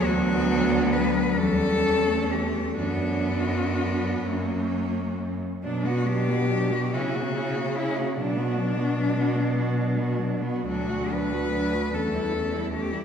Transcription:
<<
  \new Staff \with { instrumentName = "Cello" } { \time 6/8 \key b \minor \tempo 4. = 47 fis'4 b'8 a'4 g'8 | fis'2~ fis'8 r8 | d'16 fis'16 g'4 fis'4 e'16 cis'16 | d'2~ d'8 r8 |
fis'8 b'4 a'4 g'8 | }
  \new Staff \with { instrumentName = "Cello" } { \time 6/8 \key b \minor b4. cis'4. | d'4. cis'4~ cis'16 r16 | d'16 fis'16 d'16 fis'16 d'16 fis'16 e'16 fis'16 e'16 fis'16 e'16 fis'16 | d'16 fis'16 d'16 fis'16 d'16 fis'16 d'16 fis'16 d'16 fis'16 d'16 fis'16 |
d'16 fis'16 d'16 fis'16 d'16 fis'16 cis'16 e'16 cis'16 e'16 cis'16 e'16 | }
  \new Staff \with { instrumentName = "Cello" } { \time 6/8 \key b \minor fis4. g8. a8. | b4. ais4~ ais16 r16 | fis16 b16 fis16 b16 fis16 b16 cis'16 ais16 cis'16 ais16 cis'16 ais16 | fis16 b16 fis16 b16 fis16 b16 fis16 b16 fis16 b16 fis16 b16 |
fis16 a16 fis16 a16 fis16 a16 a16 g16 a16 g16 a16 g16 | }
  \new Staff \with { instrumentName = "Cello" } { \clef bass \time 6/8 \key b \minor d,4. e,4. | fis,4. fis,4~ fis,16 r16 | b,4. cis4. | b,2. |
d,4. e,4. | }
>>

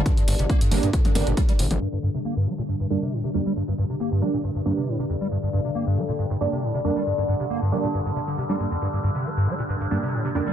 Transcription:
<<
  \new Staff \with { instrumentName = "Synth stab" } { \time 4/4 \key g \minor \tempo 4 = 137 r4. <g bes d'>16 r8. <g bes d'>16 r4 r16 | r2 r8 <g bes d'>16 r8. <g bes d'>16 r16 | r4. <g bes d'>16 r8. <g bes d'>16 r4 r16 | r2 r8 <g bes d'>16 r8. <g bes d'>16 r16 |
r4. <g bes d'>16 r4. <g bes d'>16 r8 | r2 r8 <g bes d'>16 r8. <g bes d'>16 r16 | }
  \new Staff \with { instrumentName = "Synth drone" } { \clef bass \time 4/4 \key g \minor <g, d>1 | <g, d>1~ | <g, d>1~ | <g, d>1~ |
<g, d>1~ | <g, d>1 | }
  \new Staff \with { instrumentName = "Acid bass" } { \clef bass \time 4/4 \key g \minor g,16 g,16 g,16 c16 bes16 g,16 g16 bes,16 g,16 g,16 g,16 bes,16 g16 g16 a,16 g,,16 | g,16 g,16 g,16 c16 bes16 g,16 g16 bes,16 g,16 g,16 g,16 c16 a,16 c16 f,16 g16 | g,16 g,16 g,16 c16 bes16 g,16 g16 bes,16 g,16 g,16 g,16 c16 a,16 c16 f,16 g16 | g,16 g,16 g,16 c16 bes16 g,16 g16 bes,16 g,16 g,16 g,16 c16 a,16 c16 f,16 g16 |
g,16 g,16 g,16 c16 bes16 g,16 g16 bes,16 g,16 g,16 c16 d16 c16 g16 g,16 f,16 | g,16 g,16 g,16 c16 f16 g,16 g16 bes,16 g,16 g,16 g,16 c16 a,16 c16 f,16 g16 | }
  \new Staff \with { instrumentName = "Analog synth bass" } { \clef bass \time 4/4 \key g \minor r8 g,,16 g,,16 r8 g,,16 g,16 r8 g,,16 g,,16 r8 g,,16 g,,16 | r1 | r1 | r1 |
r1 | r1 | }
  \new DrumStaff \with { instrumentName = "Drums" } \drummode { \time 4/4 <hh bd>16 hh16 hho16 hh16 <hh bd>16 hh16 hho16 hh16 <hh bd>16 <hh toml>16 <hho toml>16 hh16 <hh bd>16 hh16 hho16 <hh toml>16 | r4 r4 r4 r4 | r4 r4 r4 r4 | r4 r4 r4 r4 |
r4 r4 r4 r4 | r4 r4 r4 r4 | }
>>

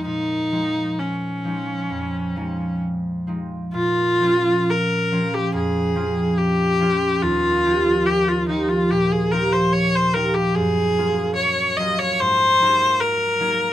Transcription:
<<
  \new Staff \with { instrumentName = "Viola" } { \time 4/4 \key bes \dorian \tempo 4 = 72 ees'4 des'2 r4 | f'4 bes'8. g'16 aes'4 g'4 | f'4 g'16 f'16 ees'16 f'16 g'16 aes'16 bes'16 c''16 des''16 c''16 bes'16 g'16 | aes'4 des''8 ees''16 des''16 c''4 bes'4 | }
  \new Staff \with { instrumentName = "Harp" } { \time 4/4 \key bes \dorian <bes, f aes c' ees' f'>8 <f aes c' ees'>4 <f aes c' ees'>8 f,8 <f aes c' ees'>4 <f aes c' ees'>8 | bes,8 <f c' des' f'>4 <f c' des' f'>8 f,8 <f c' des' f'>4 <f c' des' f'>8 | ees,8 <f c' ees' g'>4 <f c' ees' g'>8 bes,8 <f c' ees' g'>4 <f c' ees' g'>8 | ges,8 <ges bes f' aes'>4 <ges bes f' aes'>8 aes,8 <ges bes ees' aes'>4 <ges bes ees' aes'>8 | }
>>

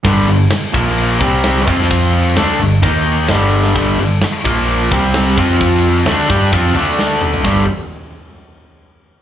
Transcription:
<<
  \new Staff \with { instrumentName = "Distorted electric guitar" } { \clef bass \time 4/4 \key g \minor \tempo 4 = 130 <g, d g>8 <g, d>8 r8 <bes, f bes>4 <c g c'>4 <f c' f'>8~ | <f c' f'>4 <d a d'>8 <g, d>8 <ees bes ees'>4 <g, d g>4 | <g, d g>8 <g, d>8 r8 <bes, f bes>4 <c g c'>4 <f c' f'>8~ | <f c' f'>4 <d a d'>8 <g d' g'>8 <f c' f'>8 <d a d'>4. |
<g, d g>8 r2. r8 | }
  \new Staff \with { instrumentName = "Distorted electric guitar" } { \clef bass \time 4/4 \key g \minor <g, d g>8 <g, d>8 r8 <bes, f bes>4 <c g c'>4 <f c' f'>8~ | <f c' f'>4 <d a d'>8 <g, d>8 <ees bes ees'>4 <g, d g>4 | <g, d g>8 <g, d>8 r8 <bes, f bes>4 <c g c'>4 <f c' f'>8~ | <f c' f'>4 <d a d'>8 <g d' g'>8 <f c' f'>8 <d a d'>4. |
<g, d g>8 r2. r8 | }
  \new Staff \with { instrumentName = "Picked electric bass" } { \clef bass \time 4/4 \key g \minor g,,8 g,,8 r8 bes,,4 c,4 f,8~ | f,4 d,8 g,,8 ees,4 g,,4 | g,,8 g,,8 r8 bes,,4 c,4 f,8~ | f,4 d,8 g,8 f,8 d,4. |
g,,8 r2. r8 | }
  \new DrumStaff \with { instrumentName = "Drums" } \drummode { \time 4/4 <cymc bd>8 cymc8 <cymc sn>8 <cymc bd>8 cymc8 <cymc bd>8 <cymc sn>8 <cymc bd>16 sn16 | <cymc bd>8 cymc8 <cymc sn>8 cymc8 <cymc bd>8 cymc8 <cymc sn>8 cymc16 sn16 | <cymc bd>8 cymc8 <cymc sn>8 <cymc bd>8 cymc8 <cymc bd>8 <cymc sn>8 <cymc bd sn>8 | <cymc bd>8 cymc8 <cymc sn>8 <cymc bd>8 <cymc bd>8 cymc8 sn8 toml16 tomfh16 |
<cymc bd>4 r4 r4 r4 | }
>>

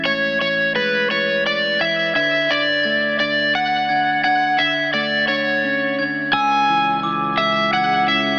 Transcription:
<<
  \new Staff \with { instrumentName = "Glockenspiel" } { \time 6/8 \key d \lydian \tempo 4. = 57 gis'''4 a'''8 a'''4 gis'''8 | gis'''4 a'''8 a'''4 gis'''8 | gis'''4 a'''8 a'''4 gis'''8 | e'''4 d'''8 e'''8 gis'''4 | }
  \new Staff \with { instrumentName = "Electric slide guitar" } { \time 6/8 \key d \lydian cis''8 cis''8 b'8 cis''8 d''8 e''8 | e''8 d''4 d''8 fis''4 | fis''8 e''8 d''8 cis''4 r8 | gis''4 r8 e''8 fis''8 e''8 | }
  \new Staff \with { instrumentName = "Ambient pad" } { \time 6/8 \key d \lydian r2. | r2. | r2. | <e gis cis' gis'>2. | }
  \new Staff \with { instrumentName = "Clean electric guitar" } { \clef bass \time 6/8 \key d \lydian <a, e gis cis'>8 e8 gis8 e4 e8 | d8 d8 a8 d4 d8 | d8 d8 a8 d8 cis'8 d8 | cis8 e8 e8 gis8 e8 cis'8 | }
  \new Staff \with { instrumentName = "Fingered electric bass" } { \clef bass \time 6/8 \key d \lydian r2. | r2. | r2. | cis,2. | }
>>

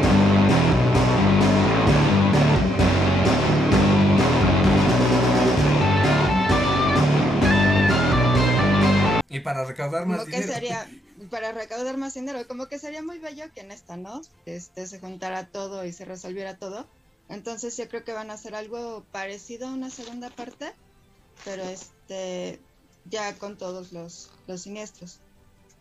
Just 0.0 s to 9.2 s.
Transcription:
<<
  \new Staff \with { instrumentName = "Lead electric guitar" } { \time 4/4 \key d \mixolydian \tempo 4 = 130 r1 | r1 | r1 | r8 a'8 f'8 a'8 d''4 r4 |
a''4 f''8 d''8 c''8 d''8 c''8 a'8 | }
  \new Staff \with { instrumentName = "Distorted electric guitar" } { \clef bass \time 4/4 \key d \mixolydian g,4 e,8 b,4 g,4 a,8 | d,8 g,8 d,8 r8 fis,4 d,8 d,8 | g,4 e,8 fis,8 g,8 b,4. | d,8 g,8 d,8 r8 fis,4 d,8 d,8 |
g,4 e,8 b,4 g,4 a,8 | }
  \new Staff \with { instrumentName = "Picked electric bass" } { \clef bass \time 4/4 \key d \mixolydian g,,4 e,,8 b,,4 g,,4 a,,8 | d,,8 g,,8 d,,8 r8 fis,,4 d,,8 d,,8 | g,,4 e,,8 fis,,8 g,,8 b,,4. | d,,8 g,,8 d,,8 r8 fis,,4 d,,8 d,,8 |
g,,4 e,,8 b,,4 g,,4 a,,8 | }
  \new DrumStaff \with { instrumentName = "Drums" } \drummode { \time 4/4 <cymc bd sn>4 <cymc sn>8 bd8 <cymc bd sn>4 <cymc sn>4 | <cymc bd sn>4 <cymc sn>8 bd8 <cymc bd sn>4 <cymc sn>4 | <cymc bd sn>4 <cymc sn>8 bd8 <bd sn>16 sn16 sn16 sn16 sn16 sn16 sn16 sn16 | <cymc bd sn>4 <cymc sn>8 bd8 <cymc bd sn>4 <cymc sn>4 |
<cymc bd sn>4 <cymc sn>8 bd8 <cymc bd sn>4 <cymc sn>4 | }
>>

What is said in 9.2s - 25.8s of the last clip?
Y para recaudar más dinero. sería, para recaudar más dinero, como que sería muy bello que en esta, ¿no? Este se juntara todo y se resolviera todo. Entonces yo creo que van a hacer algo parecido a una segunda parte, pero este ya con todos los, los siniestros.